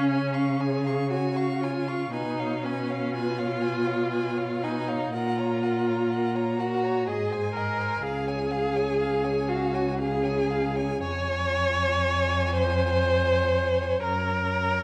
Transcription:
Already playing: C#3 C#4
0.09 C#5 G#5
0.33 F5 C#6
0.59 G#4 C#5 G#5
0.84 F5 C#6
1.09 F#4 C#5 G#5
1.36 F5 C#6
1.61 F4 C#5 G#5
1.87 F5 C#6
2.13 B2 D#4 B4 G#5
2.39 C#5 F5
2.64 C#4 B4 G#5
2.89 C#5 F5
3.14 F4 B4 G#5
3.38 C#5 F5
3.62 B4 G#5
3.87 C#5 F5
4.11 B4 G#5
4.36 C#5 F5
4.62 D#4 B4 G#5
4.88 C#5 F5
5.13 A#2 F4 A#4 F#5
5.38 C#5 A#5
5.62 A#4 F#5
5.87 C#5 A#5
6.12 A#4 F#5
6.35 C#5 A#5
6.58 F#4 A#4 F#5
6.83 C#5 A#5
7.07 G#2 G#4 D#5
7.31 C5 G#5
7.55 G#4 A#4 D#5
7.78 C5 G#5
8.02 C#2 G#4 F5
8.27 C#5 G#5
8.51 G#4 F5
8.75 C#5 G#5
9.00 G#4 F5
9.24 C#5 G#5
9.48 F#4 G#4 F5
9.73 C#5 G#5
9.98 G#4 F5
10.23 C#5 G#5
10.48 G#4 F5
10.76 C#5 G#5
11.01 F2 C#5 G#5
12.52 C5
14.02 F#2 A#4 A#5

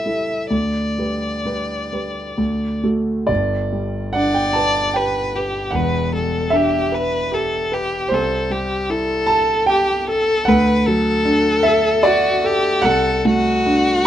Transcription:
Already playing: G3 E4 A4 E5
0.06 G3 E4 A4
0.50 D2 D5
0.98 G3 G4 B4
1.45 G3 G4 B4
1.92 G3 G4 B4
2.38 D2
2.84 A3 F#4 A4
3.27 G1 G2 D5
3.73 G3
4.13 D4 D5 F#5
4.34 G5
4.53 B4 A5
4.94 G4 B4 G5
5.36 G4 B4
5.71 E1 E2 F#5
5.75 B4
6.13 G3 A4
6.50 D4 E5
6.55 G4
6.92 B4
7.32 G4 A4
7.72 G4 B4
8.09 C2 C5
8.14 A4
8.50 G3 G4
8.89 E4 A4
9.27 A4 A5
9.66 G4 G5
10.08 A4
10.45 D2 B4 F#5
10.86 F#3 A4
11.25 D4
11.63 A4 E5
12.03 F#4 D5
12.44 G4 A4
12.82 C2 A4 F#5
13.25 A3 F#4
13.66 D4

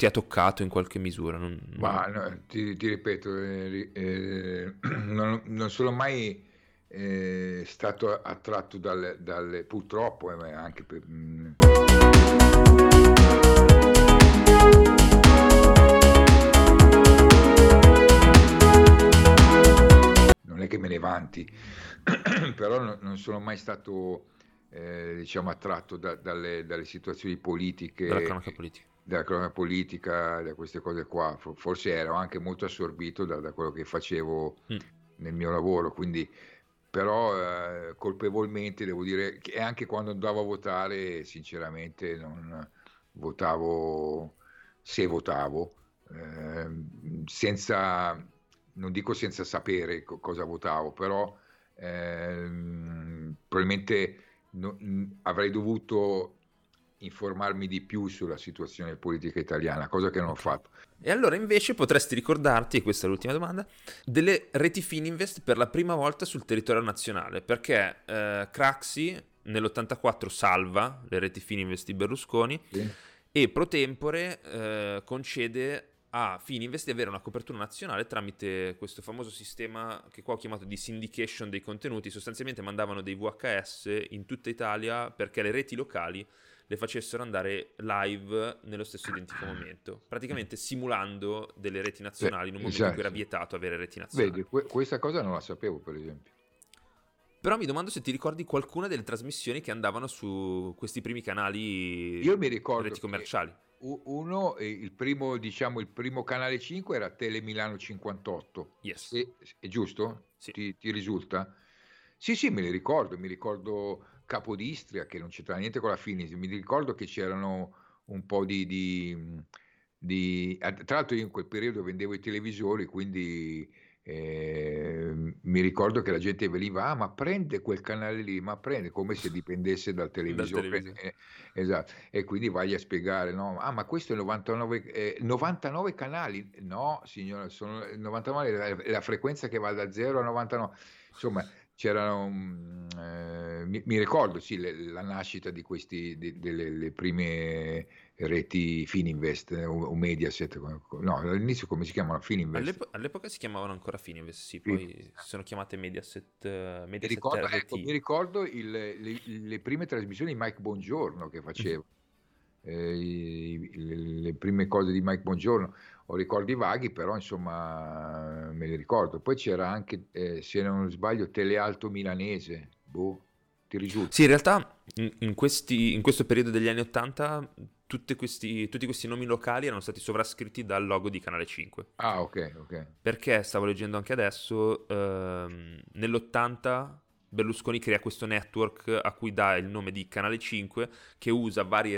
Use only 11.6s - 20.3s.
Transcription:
11.62 B1 B3 D#4 F#4 B4, kick, closed hi-hat, cabasa
11.75 F#4, closed hi-hat, cabasa
11.88 B1 F#3, open hi-hat, cabasa
12.01 B1 B3 D#4 F#4 B4, closed hi-hat, cabasa
12.14 B1 F#3, kick, snare, clap, closed hi-hat, cabasa
12.27 B3, closed hi-hat, cabasa
12.40 B1 B3 D#4 F#4 B4, open hi-hat, cabasa
12.53 F#1 D#4, closed hi-hat, cabasa
12.66 B1 A#3 F#4, kick, closed hi-hat, cabasa
12.78 B3 D#4 F#4 C#5, closed hi-hat, cabasa
12.92 F#1 B3, kick, open hi-hat, cabasa
13.04 B1 B3 D#4 F#4 B4, closed hi-hat, cabasa
13.17 B1 F#3 B3 D#4 F#4 A#4 D#5, kick, snare, clap, closed hi-hat, cabasa
13.30 B3, closed hi-hat, cabasa
13.43 B1 B3, open hi-hat, cabasa
13.56 B1 D#4, closed hi-hat, cabasa
13.69 G#1 G#3 B3 D#4 G#4 B4, kick, closed hi-hat, cabasa
13.82 D#4, closed hi-hat, cabasa
13.95 D#1 D#3, open hi-hat, cabasa
14.08 D#1 G#3 B3 D#4 G#4, closed hi-hat, cabasa
14.21 G#1 D#3, kick, snare, clap, closed hi-hat, cabasa
14.34 G#3, closed hi-hat, cabasa
14.46 G#1 G#3 B3 D#4 G#4, open hi-hat, cabasa
14.60 G#1 B3, closed hi-hat, cabasa
14.73 G#1 F#3, kick, closed hi-hat, cabasa
14.86 G#3 B3 D#4 A#4, closed hi-hat, cabasa
14.98 G#1 D#3, open hi-hat, cabasa
15.11 G#1 G#3 B3 D#4 G#4, closed hi-hat, cabasa
15.24 F#1 D#3 G#3 B3 D#4 G#4 C#5, kick, snare, clap, closed hi-hat, cabasa
15.37 G#4, closed hi-hat, cabasa
15.50 F#1 D#4, open hi-hat, cabasa
15.63 F#1 G#3, closed hi-hat, cabasa
15.76 C#2 G#3 C#4 E4 G#4 C#5, kick, closed hi-hat, cabasa
15.89 G#4, closed hi-hat, cabasa
16.02 C#2 G#3, open hi-hat, cabasa
16.15 C#2 G#3 C#4 E4 G#4, closed hi-hat, cabasa
16.28 C#2 G#3, kick, snare, clap, closed hi-hat, cabasa
16.41 C#4, closed hi-hat, cabasa
16.54 C#2 G#3 C#4 E4 G#4, open hi-hat, cabasa
16.67 G#1 E4, closed hi-hat, cabasa
16.80 C#2 B3 G#4, kick, closed hi-hat, cabasa
16.92 G#3 C#4 E4 G#4 A#4, closed hi-hat, cabasa
17.05 B1 C#4, kick, open hi-hat, cabasa
17.18 C#2 G#3 C#4 E4 G#4, closed hi-hat, cabasa
17.31 C#2 G#3 C#4 E4 G#4 A#4, kick, snare, clap, closed hi-hat, cabasa
17.44 C#4, closed hi-hat, cabasa
17.57 C#2 C#4, open hi-hat, cabasa
17.70 C#2 E4, closed hi-hat, cabasa
17.83 E2 E3 G#3 B3 E4 G#4 B4, kick, closed hi-hat, cabasa
17.96 B4, closed hi-hat, cabasa
18.09 B1 B3, open hi-hat, cabasa
18.22 B1 G#3 B3 E4 G#4 B4, closed hi-hat, cabasa
18.35 E2 B3, kick, snare, clap, closed hi-hat, cabasa
18.48 E4, closed hi-hat, cabasa
18.60 E2 G#3 B3 E4 G#4, open hi-hat, cabasa
18.73 E2 G#4, closed hi-hat, cabasa
18.86 E2 D#4, kick, closed hi-hat, cabasa
18.99 G#3 B3 E4 B4, closed hi-hat, cabasa
19.12 E2 E4, open hi-hat, cabasa
19.25 E2 G#3 B3 E4 G#4 B4, closed hi-hat, cabasa
19.38 B1 G#3 B3 E4 G#4 B4, kick, snare, clap, closed hi-hat, cabasa
19.51 E4, closed hi-hat, cabasa
19.64 B1 E4, open hi-hat, cabasa
19.77 B1 G#4, closed hi-hat, cabasa
19.90 B1 F#3 B3 D#4 F#4 B4, kick, closed hi-hat, cabasa
20.03 F#4, closed hi-hat, cabasa
20.16 B1 F#3, open hi-hat, cabasa
20.29 B1 B3 D#4 F#4 B4, closed hi-hat, cabasa

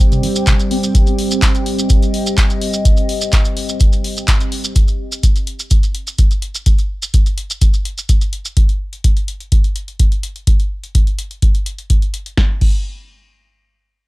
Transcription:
Already playing: G3 C4 G4 C5 D5 G5
0.00 maracas
0.12 C3, closed hi-hat, maracas
0.23 D#3, open hi-hat
0.36 closed hi-hat, maracas
0.47 C3, kick, clap, closed hi-hat, maracas
0.60 closed hi-hat, maracas
0.71 C4, open hi-hat
0.83 closed hi-hat, maracas
0.95 kick, closed hi-hat, maracas
1.07 closed hi-hat, maracas
1.19 open hi-hat
1.31 closed hi-hat, maracas
1.42 kick, clap, closed hi-hat, maracas
1.55 closed hi-hat, maracas
1.59 D#5
1.66 open hi-hat
1.79 closed hi-hat, maracas
1.90 kick, closed hi-hat, maracas
2.02 closed hi-hat, maracas
2.14 open hi-hat
2.26 closed hi-hat, maracas
2.38 kick, clap, closed hi-hat, maracas
2.50 closed hi-hat, maracas
2.61 open hi-hat
2.73 closed hi-hat, maracas
2.85 kick, closed hi-hat, maracas
2.97 closed hi-hat, maracas
3.09 open hi-hat
3.21 closed hi-hat, maracas
3.32 kick, clap, closed hi-hat, maracas
3.45 closed hi-hat, maracas
3.57 open hi-hat
3.69 closed hi-hat, maracas
3.80 kick, closed hi-hat, maracas
3.93 closed hi-hat, maracas
4.04 open hi-hat
4.17 closed hi-hat, maracas
4.28 kick, clap, closed hi-hat, maracas
4.40 closed hi-hat, maracas
4.52 open hi-hat
4.64 closed hi-hat, maracas
4.76 kick, closed hi-hat, maracas
4.88 closed hi-hat, maracas
5.12 closed hi-hat, maracas
5.23 kick, closed hi-hat, maracas
5.36 closed hi-hat, maracas
5.47 closed hi-hat
5.59 closed hi-hat, maracas
5.71 kick, closed hi-hat, maracas
5.83 closed hi-hat, maracas
5.95 closed hi-hat
6.07 closed hi-hat, maracas
6.18 kick, closed hi-hat, maracas
6.31 closed hi-hat, maracas
6.42 closed hi-hat
6.55 closed hi-hat, maracas
6.66 kick, closed hi-hat, maracas
6.79 closed hi-hat, maracas
7.02 closed hi-hat, maracas
7.14 kick, closed hi-hat, maracas
7.26 closed hi-hat, maracas
7.38 closed hi-hat
7.50 closed hi-hat, maracas
7.62 kick, closed hi-hat, maracas
7.74 closed hi-hat, maracas
7.85 closed hi-hat
7.98 closed hi-hat, maracas
8.09 kick, closed hi-hat, maracas
8.21 closed hi-hat, maracas
8.33 closed hi-hat
8.45 closed hi-hat, maracas
8.57 kick, closed hi-hat
8.69 closed hi-hat
8.93 closed hi-hat
9.04 kick, closed hi-hat
9.17 closed hi-hat
9.28 closed hi-hat
9.40 closed hi-hat
9.52 kick, closed hi-hat
9.64 closed hi-hat
9.76 closed hi-hat
9.88 closed hi-hat
10.00 kick, closed hi-hat
10.12 closed hi-hat
10.23 closed hi-hat
10.36 closed hi-hat
10.47 kick, closed hi-hat
10.60 closed hi-hat
10.84 closed hi-hat
10.95 kick, closed hi-hat
11.07 closed hi-hat
11.19 closed hi-hat
11.31 closed hi-hat
11.42 kick, closed hi-hat
11.55 closed hi-hat
11.66 closed hi-hat
11.78 closed hi-hat
11.90 kick, closed hi-hat
12.02 closed hi-hat
12.14 closed hi-hat
12.26 closed hi-hat
12.37 kick, snare
12.61 kick, crash

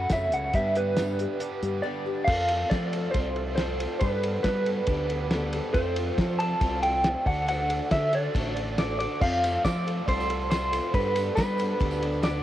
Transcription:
Already playing: F#2 C#3 F#3 A3 C#4 F#4 A4 F#5
0.09 F#2 C#3 F#3 A3 C#4 F#4 E5, kick, snare, closed hi-hat, tambourine
0.32 C#2 F#3 A3 C#4 F#4 F#5, closed hi-hat
0.53 G2 D3 G3 B3 D4 G4 B4 E5, kick, closed hi-hat
0.75 G3 B3 D4 G4 B4, closed hi-hat
0.96 G2 D3 G3 B3 D4 G4, snare, closed hi-hat, tambourine
1.19 G3 B3 D4 G4, closed hi-hat
1.39 G2 D3 G3 B3 D4 G4, closed hi-hat
1.63 G2 G3 B3 D4 G4, closed hi-hat
1.82 G2 D3 G3 B3 D4 G4 D5
2.06 G3 B3 D4 G4
2.24 F2 F3 A3 C4 F4 A4 C5 F5, kick, crash
2.28 F4 A4
2.48 C4 F4 A4, ride
2.70 F3 A3 C4 F4 A4 D5, kick, snare, ride
2.93 C4 F4 A4, ride
3.11 C2 F3 A3 C5, kick, ride
3.15 C4 F4 A4
3.35 C4 F4 A4, ride
3.56 F3 A3 C4 F4 A4 C5, snare, ride
3.80 C4 F4 A4, ride
4.00 G2 G3 B3 D4 G4 A4 B4, kick, ride
4.23 B3 D4 A4, ride
4.43 G3 B3 D4 B4, kick, snare, ride
4.47 A4
4.65 B3 D4 A4 B4, ride
4.87 D2 G3 B3 D4 A4 B4, kick, ride
5.08 B3 D4 A4 B4, ride
5.31 G3 B3 D4 A4 B4, snare, ride
5.53 B3 D4 A4, ride
5.74 F2 F3 A3 C4 F4 A4 C5, kick, ride
5.78 F4 A4
5.96 C4 F4 A4, ride
6.18 F3 A3 C4 F4, kick, snare, ride
6.22 A4
6.39 C4 F4 A4 A5, ride
6.61 C2 F3 A3 C4 F4 A4, kick, ride
6.82 C4 F4 A4 G5, ride
7.04 F3 A3 C4 F4 A4, snare, ride
7.26 D2 D3 A3 D4 F#4 A4 D5 F#5, kick, ride
7.46 D3 F#3 A3 D4 F#4 A4 F#5, ride
7.69 A3 D4 A4, ride
7.90 D3 F#3 A3 D4 F#4 A4 E5, kick, snare, ride
8.13 A3 D4 F#4 A4 D5, ride
8.34 A1 D3 F#3 A3 D4 F#4 A4, kick, ride
8.56 A3 D4 F#4 A4, ride
8.76 D3 F#3 A3 D4 F#4 A4 D5, snare, ride
8.99 A3 D4 A4 D5, ride
9.20 F2 F3 A3 C4 F4 A4 C5 F5, kick, crash
9.44 C4 F4 A4, ride, tambourine
9.64 F3 A3 C4 F4 D5, kick, snare, ride, tambourine
9.68 A4
9.86 C4 F4 A4, ride
10.06 C2 F3 A3 C4 F4 A4 C5, kick, ride, tambourine
10.20 tambourine
10.29 C4 F4 A4, ride
10.41 tambourine
10.51 F3 A3 C4 F4 A4 C5, snare, ride, tambourine
10.72 C4 F4 A4, ride, tambourine
10.94 G2 G3 B3 D4 G4 A4 B4, kick, ride
11.15 B3 D4 A4, ride, tambourine
11.36 G3 B3 D4 A4 B4, kick, snare, ride, tambourine
11.58 B3 D4 A4 B4, ride, tambourine
11.80 D2 G3 B3 D4 A4 B4, kick, ride, tambourine
11.91 tambourine
12.01 B3 D4 A4 B4, ride
12.12 tambourine
12.23 G3 B3 D4 A4 B4 D5, snare, ride, tambourine

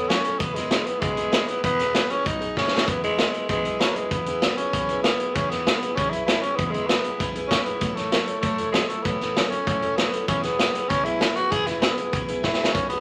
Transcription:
Already playing: E2 B3
0.09 F#3 C#4 E4 A4 C#5, snare, closed hi-hat
0.25 E4 A4 C#5, muted upright bass stroke, closed hi-hat
0.39 E1 C#3 E3 B3 E4 G#4 B4, kick, closed hi-hat
0.54 G#3 B3 E4 G#4 B4, snare, closed hi-hat
0.71 B3 E4 G#4 B4, snare, closed hi-hat
0.86 B3 E4 G#4 B4, muted upright bass stroke, closed hi-hat
1.00 B1 C#3 E3 G#3 B3 E4 G#4 B4, kick, closed hi-hat
1.17 B3 E4 G#4 B4, closed hi-hat
1.32 B3 E4 B4, snare, closed hi-hat
1.47 B3 E4 G#4 B4, muted upright bass stroke, closed hi-hat
1.64 E1 C#3 E3 B3 E4 G#4 B4, kick, closed hi-hat
1.79 B3 E4 G#4 B4, snare, closed hi-hat
1.94 B3 E4 G#4 B4, snare, closed hi-hat
2.10 B3 C#4 E4 G#4 B4, muted upright bass stroke, closed hi-hat
2.25 B1 B3 D#4 F#4 G#4, kick, closed hi-hat
2.40 D#4 F#4 G#4, closed hi-hat
2.56 B3 C#4 D#4 F#4 G#4, kick, snare
2.67 snare
2.72 D#4 F#4 G#4, muted upright bass stroke
2.77 snare
2.87 E2 C#3 E3 B3 E4 G#4 B4, kick, closed hi-hat
3.04 G#3 B3 E4 G#4 B4, closed hi-hat
3.18 B3 E4 G#4 B4, snare, closed hi-hat
3.34 B3 E4 G#4 B4, muted upright bass stroke, closed hi-hat
3.49 B1 C#3 E3 G#3 B3 E4 G#4 B4, kick, closed hi-hat
3.65 B3 E4 G#4 B4, closed hi-hat
3.79 F#3 B3 E4 G#4 B4, snare, closed hi-hat
3.95 G#3 B3 E4 G#4 B4, muted upright bass stroke, closed hi-hat
4.11 E2 C#3 E3 B3 E4 G#4 B4, kick, closed hi-hat
4.26 B3 E4 G#4 B4, closed hi-hat
4.42 B3 E4 G#4 B4, snare, closed hi-hat
4.56 B3 C#4 E4 G#4 B4, muted upright bass stroke, closed hi-hat
4.73 B1 C#3 E3 B3 E4 G#4 B4, kick, closed hi-hat
4.89 B3 E4 G#4 B4, closed hi-hat
5.02 B3 E4, snare, closed hi-hat
5.07 G#4 B4
5.19 B3 E4 G#4 B4, muted upright bass stroke, closed hi-hat
5.35 E2 C#3 E3 B3 C#4 E4 G#4 B4, kick, closed hi-hat
5.50 B3 E4 G#4 B4, snare, closed hi-hat
5.67 B3 E4 G#4 B4, snare, closed hi-hat
5.82 B3 E4 G#4 B4, muted upright bass stroke, closed hi-hat
5.95 B1 C#3 E3 B3 C#4 E4 G#4 B4, kick, closed hi-hat
6.10 E4 G#4 B4, closed hi-hat
6.15 B3
6.26 B3 E4, snare, closed hi-hat
6.30 E4 G#4 B4
6.41 C#4 G#4 B4, muted upright bass stroke, closed hi-hat
6.45 B3 E4
6.55 E2 E3 B3, kick, closed hi-hat
6.59 C#3 B3 E4 G#4 B4
6.70 G#3 G#4 B4, closed hi-hat
6.75 B3 E4
6.86 B3 E4, snare, closed hi-hat
6.91 G#4 B4
7.04 B3 E4 G#4 B4, muted upright bass stroke, closed hi-hat
7.20 B1 C#3 E3 B3 E4 G#4 B4, kick, closed hi-hat
7.35 B3 E4 G#4 B4, closed hi-hat
7.47 B3 C#4, kick, snare, closed hi-hat
7.51 E4 G#4 B4
7.63 B3 G#4, closed hi-hat
7.67 B3 E4 B4, muted upright bass stroke
7.81 A1 F#3 A3 E4 A4 C#5, kick, closed hi-hat
7.95 A3 A4 C#5, snare, closed hi-hat
7.99 E4
8.12 F#3 E4 A4 C#5, snare, closed hi-hat
8.26 E4 A4 C#5, muted upright bass stroke, closed hi-hat
8.41 E1 F#3 A3 E4 A4 C#5, kick, closed hi-hat
8.58 E4 A4 C#5, closed hi-hat
8.72 F#3 G#3, snare, closed hi-hat
8.76 C#5
8.88 A3 E4 A4 C#5, muted upright bass stroke, closed hi-hat
9.03 A1 F#3 A3 B3 E4 A4 C#5, kick, closed hi-hat
9.21 E4 A4 C#5, snare, closed hi-hat
9.35 F#3 E4 A4 C#5, snare, closed hi-hat
9.50 C#4 E4 A4 C#5, muted upright bass stroke, closed hi-hat
9.66 E1 F#3 A3 E4 A4 C#5, kick, closed hi-hat
9.82 E4 A4 C#5, closed hi-hat
9.96 F#3 B3 E4 A4 C#5, snare, closed hi-hat
10.13 E4 A4 C#5, muted upright bass stroke, closed hi-hat
10.27 E1 C#3 E3 B3 C#4 E4 G#4 B4, kick, closed hi-hat
10.42 B3 E4 G#4 B4, snare, closed hi-hat
10.59 B3 E4 G#4 B4, snare, closed hi-hat
10.74 B3 E4 G#4 B4, muted upright bass stroke, closed hi-hat
10.89 B1 C#3 E3 B3 C#4 E4 G#4 B4, kick, closed hi-hat
11.04 B3 E4 G#4 B4, closed hi-hat
11.21 B3 E4 G#4 B4, snare, closed hi-hat
11.35 B3 E4 F#4 G#4 B4, muted upright bass stroke, closed hi-hat
11.51 E1 C#3 E3 B3 E4 G#4 B4, kick, closed hi-hat
11.66 B3 E4 G#4 B4, snare, closed hi-hat
11.81 B3 E4 G#4 B4, snare, closed hi-hat
11.97 B3 E4 G#4 B4, muted upright bass stroke, closed hi-hat
12.13 B1 C#3 E3 B3 E4 G#4 B4, kick, closed hi-hat
12.28 B3 E4 G#4 B4, closed hi-hat
12.42 B3 E4 G#4 B4, kick, snare
12.54 snare
12.58 B3 E4 G#4 B4, muted upright bass stroke
12.64 snare
12.72 B1 B3 C#4 D#4 F#4 G#4, kick, closed hi-hat
12.89 B3 D#4 F#4 G#4, closed hi-hat

